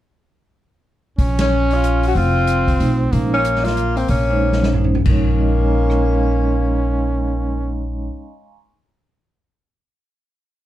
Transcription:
1.18 2.12 A#1 medium
1.18 2.17 C#4 loud
1.18 kick soft
1.18 open hi-hat soft
1.39 1.75 C#4 medium
1.39 snare medium
1.39 ride medium
1.71 2.04 F4 medium
1.71 open hi-hat soft
1.84 closed hi-hat medium
2.03 2.16 F#4 medium
2.03 open hi-hat soft
2.15 2.76 F1 medium
2.15 3.15 C4 medium
2.15 2.97 F4 medium
2.15 kick soft
2.15 open hi-hat soft
2.47 closed hi-hat soft
2.68 kick soft
2.68 open hi-hat soft
2.80 3.10 B1 medium
2.80 2.98 A3 medium
2.80 2.98 D#4 medium
2.80 2.98 F4 medium
2.80 2.98 C5 medium
2.80 open hi-hat soft
3.12 4.06 A#1 medium
3.12 3.31 G#3 medium
3.12 4.94 A#3 medium
3.12 3.30 C#4 soft
3.12 3.31 D#4 medium
3.12 3.31 C5 medium
3.12 kick soft
3.12 open hi-hat soft
3.33 3.66 C#4 medium
3.45 closed hi-hat medium
3.56 snare soft
3.64 3.98 F4 loud
3.64 snare soft
3.64 open hi-hat soft
3.77 closed hi-hat soft
3.97 4.09 C4 medium
3.97 open hi-hat soft
4.08 5.02 A#1 medium
4.08 4.90 C#4 medium
4.08 kick soft
4.08 open hi-hat soft
4.30 4.72 G#3 medium
4.30 4.72 C#4 medium
4.30 4.72 D#4 medium
4.30 4.72 C5 medium
4.52 snare soft
4.63 snare medium
4.74 4.92 G#3 soft
4.74 4.92 C#4 soft
4.74 4.93 D#4 soft
4.74 4.93 C5 medium
4.74 floor tom medium
4.84 floor tom medium
4.95 floor tom medium
5.05 8.08 A#1 medium
5.05 8.11 G#3 medium
5.05 7.77 A#3 medium
5.05 8.13 C#4 medium
5.05 7.77 C#4 medium
5.05 8.14 D#4 medium
5.05 8.15 C#5 medium
5.05 kick soft
5.05 crash medium
5.40 8.42 D#5 soft
5.48 8.50 F5 soft
5.56 8.55 G#5 soft
5.66 8.60 A#5 soft
5.75 8.64 C6 soft
5.86 8.70 C#6 soft
5.86 cross-stick medium

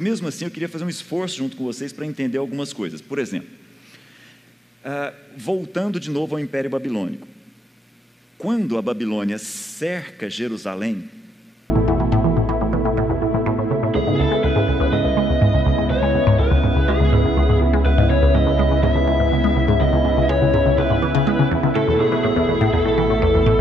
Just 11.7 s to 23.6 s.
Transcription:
11.70 13.93 A1 medium
11.70 13.91 B2 medium
11.70 13.91 A3 medium
11.70 13.91 E4 medium
11.75 11.84 A2 medium
11.88 11.99 E2 loud
12.00 12.09 A2 medium
12.12 12.21 A2 loud
12.24 12.33 E2 medium
12.37 12.45 A2 medium
12.49 12.60 E3 medium
12.61 12.70 A2 medium
12.73 12.85 E2 loud
12.85 12.94 A2 medium
12.97 13.06 A2 loud
13.10 13.18 E2 medium
13.22 13.31 A2 medium
13.34 13.43 A2 medium
13.46 13.55 A2 loud
13.59 13.67 A2 medium
13.71 13.79 C#3 medium
13.83 13.88 A2 medium
13.95 14.04 C#2 loud
13.95 21.73 C#2 medium
13.95 21.72 C#3 medium
13.95 21.72 B3 medium
13.95 23.60 E4 medium
13.95 14.20 G#4 medium
14.07 14.16 G#2 medium
14.19 14.28 C#2 medium
14.19 14.43 A4 medium
14.32 14.43 G#3 medium
14.44 14.53 C#2 medium
14.44 14.94 B4 medium
14.56 14.68 G#2 loud
14.68 14.77 C#2 medium
14.80 14.89 C#2 loud
14.93 15.01 G#2 medium
14.93 15.86 D#5 loud
15.05 15.14 C#2 medium
15.17 15.29 G#3 medium
15.29 15.38 C#2 medium
15.41 15.53 G#2 medium
15.54 15.62 C#2 medium
15.66 15.74 C#2 loud
15.78 15.87 G#2 medium
15.90 15.99 C#2 medium
15.90 16.39 C#5 medium
16.03 16.14 G#3 medium
16.15 16.23 C#2 medium
16.27 16.38 G#2 loud
16.39 16.48 C#2 medium
16.39 16.89 B4 medium
16.51 16.60 C#2 loud
16.64 16.72 G#2 medium
16.76 16.85 C#2 medium
16.88 17.00 G#3 medium
16.88 17.57 G#4 medium
17.00 17.09 C#2 medium
17.13 17.24 G#2 loud
17.25 17.33 C#2 medium
17.37 17.45 C#2 loud
17.49 17.58 G#2 medium
17.61 17.70 C#2 medium
17.73 17.85 G#3 medium
17.86 17.94 C#2 medium
17.86 18.10 B4 medium
17.98 18.09 G#2 loud
18.10 18.19 C#2 medium
18.10 18.35 C#5 medium
18.22 18.31 C#2 loud
18.34 18.43 G#2 medium
18.34 18.80 D#5 loud
18.47 18.55 C#2 medium
18.59 18.70 G#3 medium
18.71 18.80 C#2 medium
18.83 18.95 G#2 loud
18.83 19.84 E5 loud
18.95 19.04 C#2 medium
19.07 19.16 C#2 loud
19.20 19.28 G#2 medium
19.32 19.41 C#2 medium
19.44 19.56 G#3 medium
19.56 19.65 C#2 medium
19.68 19.80 G#2 loud
19.81 19.89 C#2 medium
19.81 20.29 D#5 medium
19.93 20.01 C#2 loud
20.05 20.14 G#2 medium
20.17 20.26 C#2 medium
20.29 20.41 G#3 medium
20.29 20.80 C#5 medium
20.41 20.50 C#2 medium
20.54 20.65 G#2 loud
20.66 20.74 C#2 medium
20.78 20.87 C#2 loud
20.78 21.47 B4 medium
20.90 20.99 G#2 medium
21.02 21.08 E3 medium
21.15 21.23 C#3 loud
21.27 21.36 G#3 medium
21.39 21.48 C#3 medium
21.51 21.57 E2 loud
21.63 21.72 C#2 loud
21.75 23.60 A1 medium
21.75 21.84 A2 loud
21.75 23.60 B2 medium
21.75 23.60 A3 medium
21.75 21.98 A4 medium
21.88 21.96 E2 medium
22.00 22.09 A2 medium
22.00 22.23 G#4 medium
22.12 22.24 E3 medium
22.24 22.33 A2 medium
22.24 22.73 G#4 medium
22.36 22.48 E2 loud
22.49 22.60 E2 medium
22.61 22.70 A2 loud
22.73 22.82 E2 medium
22.73 23.60 A4 medium
22.85 22.94 A2 medium
22.98 23.09 E3 medium
23.10 23.19 A2 medium
23.22 23.33 E2 loud
23.34 23.46 E2 medium
23.46 23.55 A2 loud

